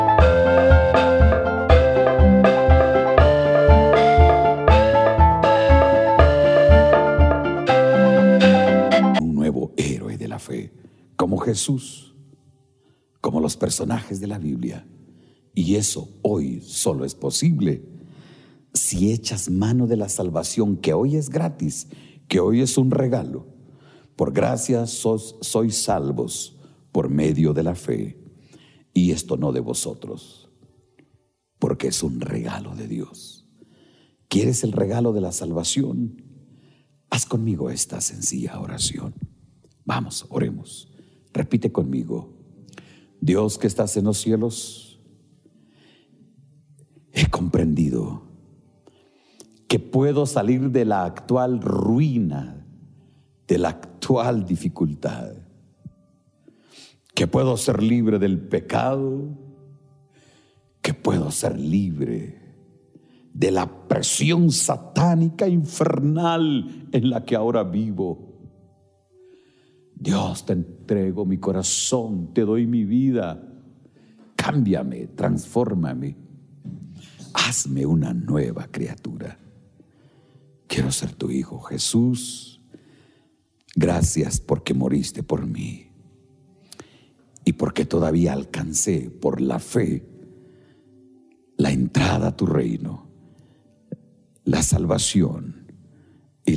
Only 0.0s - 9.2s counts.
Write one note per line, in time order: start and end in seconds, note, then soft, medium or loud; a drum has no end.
0.00 0.16 A2 medium
0.00 0.19 E4 medium
0.07 0.21 E4 soft
0.07 0.18 A4 soft
0.07 0.20 A5 soft
0.07 bombo rim soft
0.18 1.66 F2 medium
0.18 0.44 A4 medium
0.18 0.45 C5 medium
0.18 0.91 C5 medium
0.18 0.45 F5 medium
0.18 bombo rim medium
0.18 bombo low medium
0.32 bombo rim soft
0.44 0.69 C4 medium
0.44 0.58 A4 medium
0.44 0.57 C5 medium
0.44 0.56 F5 medium
0.44 bombo rim soft
0.57 0.69 C5 soft
0.57 0.70 F5 soft
0.57 bombo rim medium
0.70 0.94 C3 medium
0.70 0.93 A4 medium
0.70 0.94 C5 medium
0.70 0.94 F5 medium
0.70 bombo low medium
0.94 1.19 C4 medium
0.94 1.07 A4 medium
0.94 1.06 C5 medium
0.94 1.48 C5 medium
0.94 1.06 F5 medium
0.94 bombo rim medium
1.07 1.20 C5 soft
1.07 1.20 F5 soft
1.20 1.44 A3 soft
1.20 1.43 A4 soft
1.20 1.44 C5 medium
1.20 1.45 F5 medium
1.20 bombo low medium
1.32 bombo rim medium
1.45 1.69 C4 medium
1.45 1.57 A4 soft
1.45 1.57 C5 medium
1.45 1.56 F5 medium
1.58 1.69 C5 soft
1.58 1.70 F5 soft
1.69 3.16 C3 medium
1.69 1.95 E4 medium
1.69 1.95 G4 medium
1.69 1.95 C5 medium
1.69 2.41 C5 medium
1.69 1.94 E5 medium
1.69 1.95 G5 medium
1.69 bombo rim medium
1.69 bombo low medium
1.95 2.07 E4 medium
1.95 2.20 G4 medium
1.95 2.07 C5 medium
1.95 2.07 E5 medium
1.95 2.06 G5 medium
2.07 2.18 E4 soft
2.07 2.18 C5 soft
2.07 2.19 G5 medium
2.07 bombo rim medium
2.18 2.45 G3 medium
2.18 2.44 E4 medium
2.18 2.44 C5 medium
2.18 2.43 E5 medium
2.18 2.44 G5 medium
2.18 bombo low medium
2.32 bombo rim soft
2.44 2.57 E4 medium
2.44 2.70 G4 soft
2.44 3.15 C5 medium
2.44 2.56 C5 medium
2.44 2.57 E5 soft
2.44 2.55 G5 medium
2.44 bombo rim medium
2.56 2.68 E4 soft
2.56 2.69 C5 soft
2.56 2.69 G5 soft
2.56 bombo rim soft
2.68 2.93 E4 medium
2.68 2.94 E4 soft
2.68 2.94 G4 medium
2.68 2.94 C5 medium
2.68 2.93 E5 medium
2.68 2.94 G5 medium
2.68 bombo low medium
2.80 bombo rim medium
2.93 3.07 E4 medium
2.93 3.19 G4 medium
2.93 3.06 C5 medium
2.93 3.07 E5 medium
2.93 3.06 G5 medium
2.93 bombo rim soft
3.06 3.19 E4 soft
3.06 3.19 C5 soft
3.06 3.19 G5 medium
3.06 bombo rim soft
3.18 4.66 D3 medium
3.18 3.44 A4 medium
3.18 3.97 D5 loud
3.18 3.44 D5 medium
3.18 3.45 F5 medium
3.18 bombo rim medium
3.18 bombo low medium
3.45 3.57 A4 medium
3.45 3.69 A4 medium
3.45 3.57 D5 medium
3.45 3.55 F5 medium
3.55 3.69 D5 soft
3.55 3.69 F5 medium
3.55 bombo rim medium
3.68 3.95 A3 medium
3.68 3.93 A4 medium
3.68 3.93 D5 medium
3.68 3.94 F5 medium
3.68 bombo low medium
3.81 bombo rim soft
3.93 4.07 A4 medium
3.93 4.19 A4 medium
3.93 4.07 D5 medium
3.93 4.05 F5 medium
3.93 4.51 F5 loud
3.93 bombo rim medium
4.05 4.19 D5 soft
4.05 4.19 F5 medium
4.05 bombo rim soft
4.18 4.44 F4 medium
4.18 4.43 A4 medium
4.18 4.44 D5 medium
4.18 4.44 F5 medium
4.18 bombo low medium
4.29 bombo rim medium
4.43 4.57 A4 medium
4.43 4.69 A4 medium
4.43 4.57 D5 medium
4.43 4.56 F5 medium
4.43 bombo rim soft
4.55 4.69 F5 medium
4.55 bombo rim soft
4.59 4.69 D5 soft
4.68 6.15 A2 medium
4.68 4.93 E4 medium
4.68 4.94 A4 medium
4.68 4.94 C#5 medium
4.68 5.15 C#5 medium
4.68 4.92 E5 medium
4.68 4.94 A5 medium
4.68 bombo rim medium
4.68 bombo low medium
4.93 5.18 E4 medium
4.93 5.06 E4 medium
4.93 5.05 A4 medium
4.93 5.06 E5 medium
4.93 5.05 A5 medium
5.06 5.18 E4 soft
5.06 5.18 A4 soft
5.06 5.19 A5 medium
5.06 bombo rim medium
5.18 5.43 E3 medium
5.18 5.44 E4 medium
5.18 5.44 A4 medium
5.18 5.43 E5 medium
5.18 5.44 A5 medium
5.18 bombo low medium
5.32 bombo rim soft
5.43 5.68 E4 medium
5.43 5.57 E4 soft
5.43 5.56 A4 medium
5.43 6.20 C#5 medium
5.43 5.57 E5 soft
5.43 5.55 A5 medium
5.43 bombo rim medium
5.56 5.69 E4 soft
5.56 5.69 A4 soft
5.56 5.69 A5 medium
5.56 bombo rim soft
5.69 5.93 C#4 medium
5.69 5.93 E4 medium
5.69 5.94 A4 medium
5.69 5.94 C#5 medium
5.69 5.93 E5 medium
5.69 5.94 A5 medium
5.69 bombo low medium
5.82 bombo rim medium
5.92 6.17 E4 medium
5.92 6.07 E4 medium
5.92 6.07 A4 medium
5.92 6.06 E5 soft
5.92 6.06 A5 medium
5.92 bombo rim soft
6.07 6.19 E4 soft
6.07 6.18 A4 soft
6.07 6.19 A5 soft
6.17 7.64 D3 medium
6.17 6.43 A4 medium
6.17 7.43 D5 loud
6.17 6.44 D5 medium
6.17 6.44 F5 medium
6.17 bombo rim medium
6.17 bombo low medium
6.31 bombo rim soft
6.43 6.68 F4 medium
6.43 6.57 A4 medium
6.43 6.57 D5 medium
6.43 6.56 F5 medium
6.56 6.69 D5 soft
6.56 6.69 F5 medium
6.56 bombo rim medium
6.68 6.94 A3 medium
6.68 6.93 A4 medium
6.68 6.93 D5 medium
6.68 6.93 F5 medium
6.68 bombo low medium
6.93 7.19 F4 medium
6.93 7.06 A4 medium
6.93 7.06 D5 medium
6.93 7.05 F5 medium
6.93 bombo rim medium
7.06 7.19 D5 soft
7.06 7.19 F5 medium
7.06 bombo rim soft
7.18 7.43 D4 soft
7.18 7.43 A4 medium
7.18 7.44 D5 medium
7.18 7.44 F5 medium
7.18 bombo rim soft
7.18 bombo low medium
7.31 bombo rim medium
7.44 7.68 F4 medium
7.44 7.56 A4 medium
7.44 7.57 D5 medium
7.44 7.56 F5 medium
7.56 7.69 D5 soft
7.56 7.69 F5 medium
7.56 bombo rim soft
7.67 8.17 C3 medium
7.67 7.93 E4 medium
7.67 7.94 G4 medium
7.67 8.39 C5 medium
7.67 7.93 C5 medium
7.67 7.92 E5 medium
7.67 7.93 G5 medium
7.93 8.16 G3 soft
7.93 8.18 C4 soft
7.93 8.05 E4 medium
7.93 8.18 E4 medium
7.93 8.05 C5 medium
7.93 8.06 E5 medium
7.93 8.04 G5 medium
8.06 8.17 E4 soft
8.06 8.17 C5 soft
8.06 8.18 G5 soft
8.17 8.58 G3 medium
8.17 8.58 C4 soft
8.17 8.42 E4 medium
8.17 8.59 E4 medium
8.17 8.42 C5 medium
8.17 8.41 E5 medium
8.17 8.42 G5 medium
8.40 8.91 G2 medium
8.40 8.55 E4 medium
8.40 8.88 C5 medium
8.40 8.54 C5 medium
8.40 8.55 E5 medium
8.40 8.53 G5 medium
8.54 8.66 E4 soft
8.54 8.66 C5 soft
8.54 8.66 G5 soft
8.66 8.91 G3 soft
8.66 8.92 C4 soft
8.66 8.91 E4 medium
8.66 8.92 E4 soft
8.66 8.92 G4 medium
8.66 8.92 C5 medium
8.66 8.91 E5 medium
8.66 8.92 G5 medium
8.91 9.13 G3 soft
8.91 9.13 C4 soft
8.91 9.04 E4 medium
8.91 9.13 E4 medium
8.91 9.03 C5 medium
8.91 8.97 E5 loud
8.91 9.05 E5 medium
8.91 9.02 G5 medium
9.03 9.16 E4 soft
9.03 9.17 C5 soft
9.03 9.17 G5 soft
9.15 9.19 F5 loud